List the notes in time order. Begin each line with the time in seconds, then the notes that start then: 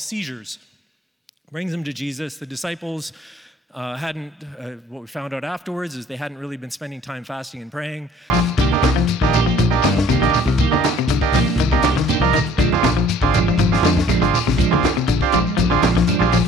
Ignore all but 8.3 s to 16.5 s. Already playing: A#1
8.33 F3, muted clean electric guitar stroke, open hi-hat, low conga, shekere
8.47 muted clean electric guitar stroke, closed hi-hat, shekere
8.58 C2 D3 D#3 A#3 D4 G4, kick, closed hi-hat, high conga, shekere
8.72 A#3 D4 D#4 G4, high conga, shekere
8.82 C2 C3, muted clean electric guitar stroke, kick, snare, closed hi-hat, high conga, shekere
8.96 F3, muted clean electric guitar stroke, snare, shekere
9.07 muted clean electric guitar stroke, closed hi-hat, high conga, shekere
9.21 A#1 D#3 A#3 D4 D#4 G4, muted clean electric guitar stroke, kick, shekere
9.33 D#3 A#3 D4 G4, closed hi-hat, low conga, shekere
9.46 F3 A#3 D4 G4, shekere
9.58 A#1 F3, closed hi-hat, high conga, low conga, shekere
9.70 A#3 D4 D#4 G4, muted clean electric guitar stroke, shekere
9.83 G2 D3 D#3 A#3 D4, snare, closed hi-hat, high conga, shekere
9.87 G4
9.96 muted clean electric guitar stroke, kick, snare, closed hi-hat, shekere
10.08 C2 C3 D#3 A#3 D4 G4, closed hi-hat, high conga, shekere
10.21 A#1 D3 A#3 D4 D#4 G4, closed hi-hat, shekere
10.33 muted fingered electric bass stroke, muted clean electric guitar stroke, open hi-hat, low conga, shekere
10.46 C2 C3, muted clean electric guitar stroke, shekere
10.58 D#3 A#3 G4, muted clean electric guitar stroke, kick, closed hi-hat, shekere
10.71 D3 A#3 D4 D#4 G4, high conga, shekere
10.84 muted clean electric guitar stroke, snare, closed hi-hat, high conga, shekere
10.98 C3, muted clean electric guitar stroke, closed hi-hat, shekere
11.07 C2 D3, muted clean electric guitar stroke, closed hi-hat, high conga, shekere
11.21 A#3 D4 D#4 G4, muted clean electric guitar stroke, kick, shekere
11.32 C2 D#3 F3 A#3 D4 G4, snare, open hi-hat, high conga, low conga, shekere
11.47 A#3 D4, shekere
11.56 C2, closed hi-hat, shekere
11.60 D#3
11.71 C3 A#3 D4 D#4 G4, muted clean electric guitar stroke, kick, shekere
11.81 C2 D#3, snare, closed hi-hat, high conga, shekere
11.85 A#3 D4 G4
11.96 D#3, muted clean electric guitar stroke, kick, snare, shekere
12.08 D#3 A#3 D4 G4, closed hi-hat, high conga, shekere
12.20 C2 F3 A#3 D4 D#4 A#4, shekere
12.33 D#3, muted clean electric guitar stroke, kick, snare, closed hi-hat, low conga, shekere
12.46 muted clean electric guitar stroke, closed hi-hat, shekere
12.58 A#1 D3 F3 G#3 D4, kick, closed hi-hat, shekere
12.72 C4 D4 F4 G#4, high conga, shekere
12.83 A#1 C3, muted clean electric guitar stroke, kick, snare, closed hi-hat, high conga, shekere
12.97 F3, muted clean electric guitar stroke, shekere
13.09 muted clean electric guitar stroke, closed hi-hat, high conga, shekere
13.21 G#1 D3 C4 D4 F4 G#4, muted clean electric guitar stroke, kick, shekere
13.34 F3 G#3 D4, closed hi-hat, high conga, low conga, shekere
13.47 F3 G#3 D4, shekere
13.57 G#1 F3, closed hi-hat, high conga, low conga, shekere
13.72 C4 D4 F4 G#4, muted clean electric guitar stroke, snare, shekere
13.82 F2 F3 G#3, closed hi-hat, high conga, shekere
13.86 D3 D4, snare
13.97 muted clean electric guitar stroke, kick, snare, closed hi-hat, shekere
14.07 A#1 F3 G#3 D4, muted clean electric guitar stroke, closed hi-hat, high conga, shekere
14.21 G#1 D3 C4 D4 F4 G#4, closed hi-hat, shekere
14.34 muted clean electric guitar stroke, open hi-hat, low conga, shekere
14.46 A#1 C3, muted clean electric guitar stroke, snare, shekere
14.58 F3 G#3 D4, kick, closed hi-hat, high conga, shekere
14.71 D3 C4 D4 F4 G#4, high conga, shekere
14.83 muted clean electric guitar stroke, kick, snare, closed hi-hat, high conga, shekere
14.96 C3, muted clean electric guitar stroke, closed hi-hat, shekere
15.08 A#1 D3, muted clean electric guitar stroke, closed hi-hat, high conga, shekere
15.20 C4 D4 F4 G4, muted clean electric guitar stroke, kick, shekere
15.32 A#1 F3 G#3 D4, closed hi-hat, low conga, shekere
15.46 G#3, muted clean electric guitar stroke, shekere
15.57 A#1 F3, closed hi-hat, high conga, low conga, shekere
15.70 D3 C4 D4 F4 G#4, muted clean electric guitar stroke, shekere
15.82 A#1 F3 G#3 D4, snare, closed hi-hat, high conga, shekere
15.95 F3, muted clean electric guitar stroke, kick, snare, shekere
16.07 F3 G#3 D4, closed hi-hat, high conga, shekere
16.19 A#1 G3 C4 D4 F4 G#4, shekere
16.32 F3, muted clean electric guitar stroke, open hi-hat, low conga, shekere